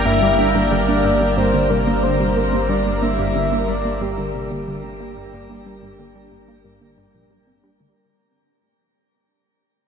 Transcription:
Already playing: G1 G3 A#3 D4 A#4 D5
0.05 G2 A#3 E5
0.22 G2 G3
0.38 A#3 D4
0.55 G2 A#3
0.71 D3 G3 D5
0.88 A#3 D4
1.04 G2 A#3
1.21 G3 A#3
1.37 G2 A#3 C5
1.54 D3 A#3
1.70 C3 G3 A#4
1.87 D3 A#3
2.03 D3 A#3 C5
2.20 C3 G3
2.36 A#3
2.53 G2 A#3
2.69 G2 G3 D5
2.86 G2 A#3
3.02 A#3 D4 E5
3.19 G2 G3
3.35 D3 A#3
3.52 A#3 D4
3.68 G2 G3 D5
3.85 A#3
4.01 G2 A#3 G4
4.18 D3 G3
4.35 C3 A#3
4.51 D3 A#3
4.67 D3 G3
4.84 C3 A#3
5.00 A#3
5.17 G2 G3
5.33 G2 A#3
5.50 G2 A#3
5.66 G3 D4
5.82 G2 A#3
5.99 D3 A#3
6.15 G3 D4
6.32 G2 A#3
6.48 A#3
6.65 G2 G3
6.81 D3 A#3
6.98 G2 G3
7.14 A#2 F3
7.31 G2 G3
7.47 G2 C4
7.64 G3 D4
7.80 D3 A3

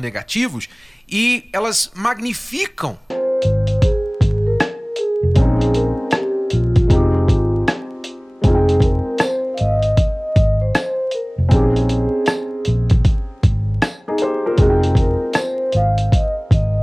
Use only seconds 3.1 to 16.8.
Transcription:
Already playing: G#3 C4 D#4 F4 C5 G5
3.42 G#1, closed hi-hat
3.67 closed hi-hat
3.82 G#4, kick, closed hi-hat
4.21 G#1, kick, closed hi-hat
4.47 A#4
4.60 cross-stick, closed hi-hat
4.96 G#4, closed hi-hat
5.23 F1
5.34 A#1 G#3 C4, kick, closed hi-hat
5.39 C#4 D#4
5.61 closed hi-hat
5.74 A#4, closed hi-hat
6.11 G4, cross-stick, closed hi-hat
6.50 A#1 F4, closed hi-hat
6.76 kick, closed hi-hat
6.88 F1 G#3 C4, kick, closed hi-hat
6.92 D#4 G4
7.29 G#1, kick, closed hi-hat
7.68 cross-stick, closed hi-hat
8.04 closed hi-hat
8.41 F1 G#3 C4, kick, closed hi-hat
8.46 D#4 F4 G#4
8.55 G5
8.69 closed hi-hat
8.80 A#4, kick, closed hi-hat
9.18 C5, cross-stick, closed hi-hat, tambourine
9.54 F5, closed hi-hat
9.59 G#1 D#5
9.82 closed hi-hat
9.97 D#5, kick, closed hi-hat
10.36 G#1, kick, closed hi-hat
10.61 C5
10.75 cross-stick, closed hi-hat, tambourine
11.11 A#4, closed hi-hat
11.38 F1
11.49 A#1 C4 C#4, kick, closed hi-hat
11.53 D#4 G4 G#4
11.62 G#4
11.76 closed hi-hat
11.89 closed hi-hat
12.26 cross-stick, closed hi-hat, tambourine
12.65 A#1, closed hi-hat
12.90 kick, closed hi-hat
13.05 kick, closed hi-hat
13.43 G#1, kick, closed hi-hat
13.82 cross-stick, closed hi-hat, tambourine
14.08 D#4 G#4
14.18 G4 C5, closed hi-hat
14.46 F4 A#4
14.56 F1 G#3 C4, kick, closed hi-hat
14.61 D#4 F#4 G#4
14.70 G5
14.83 closed hi-hat
14.95 kick, closed hi-hat
15.00 A#4
15.33 C5, cross-stick, closed hi-hat, tambourine
15.72 G#1 F5, closed hi-hat
15.98 closed hi-hat
16.12 D#5, kick, closed hi-hat
16.51 G#1 D#5, kick, closed hi-hat

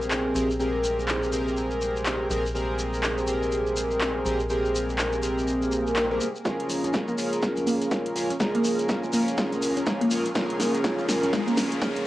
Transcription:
Already playing: A#1 C4 G4 G#4 A#4
0.01 shekere
0.11 clap, shekere
0.35 A#1 C4 G4 G#4 A#4, shekere
0.51 shekere
0.59 C4 G4 G#4 A#4, shekere
0.84 shekere
0.99 shekere
1.08 clap, shekere
1.23 shekere
1.32 C4 G4 G#4 A#4, shekere
1.48 shekere
1.57 shekere
1.71 shekere
1.81 shekere
1.96 shekere
2.05 clap, shekere
2.30 A#1 C4 G4 G#4 A#4, shekere
2.46 shekere
2.54 C4 G4 G#4 A#4, shekere
2.79 shekere
2.94 shekere
3.03 clap, shekere
3.18 shekere
3.27 C4 G4 G#4 A#4, shekere
3.43 shekere
3.52 shekere
3.67 shekere
3.77 shekere
3.91 shekere
4.01 clap, shekere
4.25 A#1 C4 G4 G#4 A#4, shekere
4.40 shekere
4.49 C4 G4 G#4 A#4, shekere
4.65 shekere
4.75 shekere
4.89 shekere
4.98 clap, shekere
5.12 shekere
5.23 C4 G4 G#4 A#4, shekere
5.38 shekere
5.47 swell, shekere
5.62 shekere
5.72 shekere
5.87 shekere
5.96 clap, shekere
6.11 C4 G4 G#4 A#4
6.21 shekere
6.35 shekere
6.45 C#4 F4 G#4 A#4, kick, snare, riser, shekere
6.60 closed hi-hat
6.69 A#1, open hi-hat, shekere
6.84 C#4, closed hi-hat, shekere
6.93 G#3, kick, snare, shekere
7.08 A#1 A#3, shekere
7.18 C#4 F4 G#4 A#4, open hi-hat, shekere
7.33 closed hi-hat, shekere
7.42 kick, snare, shekere
7.56 A#1, closed hi-hat, shekere
7.67 A#3, open hi-hat, shekere
7.82 closed hi-hat, shekere
7.91 A#1 F4, kick, snare, shekere
8.06 closed hi-hat
8.16 C#4 F4 G#4 A#4, open hi-hat, shekere
8.30 A#1 C#4, closed hi-hat, shekere
8.40 G#3 C#4 F4 G#4 A#4, kick, snare, shekere
8.55 A#3, closed hi-hat
8.64 A#1, open hi-hat, shekere
8.79 closed hi-hat, shekere
8.89 kick, snare, shekere
9.03 A#1, shekere
9.13 A#3 C#4 F4 G#4 A#4, open hi-hat, shekere
9.28 closed hi-hat, shekere
9.37 F4, kick, snare, shekere
9.52 A#1, closed hi-hat, shekere
9.62 open hi-hat, shekere
9.77 C#4, closed hi-hat, shekere
9.86 A#1 G#3, kick, snare, shekere
10.01 A#3, closed hi-hat
10.11 C#4 F4 G#4 A#4, open hi-hat, shekere
10.25 A#1, closed hi-hat, shekere
10.35 C#4 F4 G#4 A#4, kick, snare, shekere
10.50 closed hi-hat
10.60 A#1 A#3, snare, open hi-hat, shekere
10.75 closed hi-hat, shekere
10.84 F4, kick, snare, shekere
10.98 A#1, shekere
11.08 C#4 F4 G#4 A#4, snare, open hi-hat, shekere
11.23 C#4, closed hi-hat, shekere
11.33 G#3, kick, snare, shekere
11.48 A#1 A#3, closed hi-hat, shekere
11.57 snare, open hi-hat, shekere
11.72 closed hi-hat, shekere
11.82 A#1, kick, snare, shekere
11.96 closed hi-hat

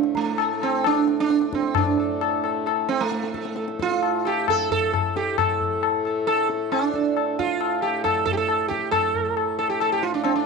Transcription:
Already playing: A2 A3
0.03 tabla te
0.15 A3, tabla ke
0.27 tabla te
0.38 tabla na
0.62 C4, tabla na
0.84 D4, tabla na
1.08 tabla te
1.20 D4
1.30 tabla te
1.42 tabla te
1.53 C4, tabla ke
1.64 tabla te
1.75 D4, tabla na, tabla ge
1.98 A4, tabla ge
2.21 A4, tabla na
2.44 A4, tabla na
2.66 A4, tabla na
2.89 C4, tabla te
3.01 A3
3.12 tabla te
3.24 tabla te
3.34 A4, tabla ke
3.45 tabla te
3.56 A4, tabla te
3.68 tabla te
3.79 F4 A4, tabla ke
3.91 tabla te
4.03 tabla na
4.25 G4 A4, tabla na
4.48 A4, tabla na, tabla ge
4.71 A4, tabla ge
4.93 A4, tabla na, tabla ge
5.16 G4 A4, tabla te
5.38 A2 A3 A4, tabla na, tabla ge
5.61 tabla ge
5.83 tabla na
6.05 A4, tabla na
6.27 A4, tabla na
6.49 A4, tabla te
6.72 D4, tabla na
6.94 A4, tabla ke
7.17 A4, tabla na
7.39 F4, tabla ke
7.61 tabla na
7.82 G4, tabla na
8.04 A4, tabla na, tabla ge
8.26 A4, tabla ge
8.33 G4
8.37 A4
8.49 tabla na
8.68 G4, tabla ke
8.91 A4, tabla na, tabla ge
9.15 tabla ge
9.37 tabla na
9.59 A4, tabla na
9.70 G4
9.80 A4, tabla na
9.92 G4
10.02 F4, tabla te
10.14 D4
10.24 C4, tabla na
10.36 D4

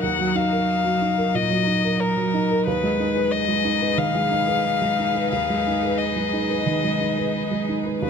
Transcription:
Already playing: D#4 F#4 A#4
0.03 D#2 F#5
0.19 F#3
0.35 D#4 F5
0.52 A#4
0.84 F#3
1.01 D#4
1.17 A#4
1.34 A#2 D#5
1.50 F#3
1.67 D#4
1.84 A#4
2.00 A#4
2.17 F#3
2.34 D#4
2.50 A#4
2.65 D#2 D#4 G#4 B4
2.83 G#3
3.00 D#4
3.15 B4
3.31 D#5
3.48 G#3
3.64 D#4
3.81 B4
3.98 D#3 F5
4.15 G#3
4.31 D#4
4.47 B4
4.82 G#3
4.99 D#4
5.15 B4
5.31 D#2 F5
5.50 G#3
5.67 D#4
5.83 B4
5.98 D#5
6.16 G#3
6.33 D#4
6.49 B4
6.66 D#3
6.84 G#3
7.00 D#4
7.18 B4
7.51 G#3
7.69 D#4
7.85 B4
8.02 D#2 B3 C#4 F#4 B4

